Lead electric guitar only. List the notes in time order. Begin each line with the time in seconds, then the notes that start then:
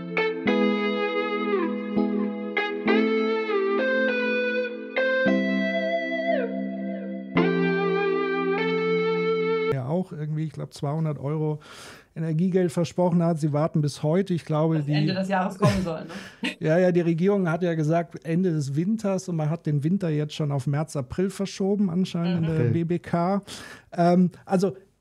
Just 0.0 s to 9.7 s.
0.18 A4
0.48 G#4
2.58 G#4
2.89 A4
3.55 G4
3.79 C5
4.09 B4
4.98 C5
5.28 E5
7.38 G4
8.58 A4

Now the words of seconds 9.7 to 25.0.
ja auch irgendwie, ich glaube, 200 Euro Energiegeld versprochen hat. Sie warten bis heute. Ich glaube, das die, Ende des Jahres kommen soll. Ne? ja, ja, die Regierung hat ja gesagt Ende des Winters und man hat den Winter jetzt schon auf März, April verschoben, anscheinend mhm. in der BBK. Ähm, also